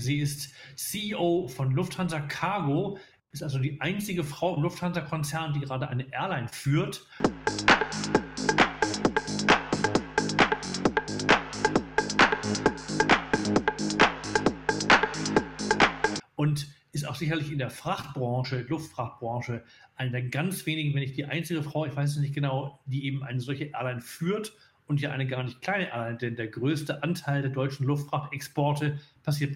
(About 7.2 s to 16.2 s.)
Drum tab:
HH |x-oxx-oxx-oxx-ox|xooxx-oxx-oxx-ox|x-oxx-oxx-oxx-ox|xooxx-oxx-oxx-ox|
CP |----x-------x---|----x-------x---|----x-------x---|----x-------x---|
SD |--r--r--r--r--r-|-r--r--r--r--r--|-r--r--r--r--r--|r--r--r--r--r--r|
BD |o---o---o---o---|o---o-o-o---o---|o---o---o---o---|o---o-o-o---o---|

HH |x-oxx-oxx-oxx-ox|
CP |----x-------x---|
SD |--r--r--r--r--r-|
BD |o---o---o---o---|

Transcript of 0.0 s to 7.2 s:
Sie ist CEO von Lufthansa Cargo, ist also die einzige Frau im Lufthansa-Konzern, die gerade eine Airline führt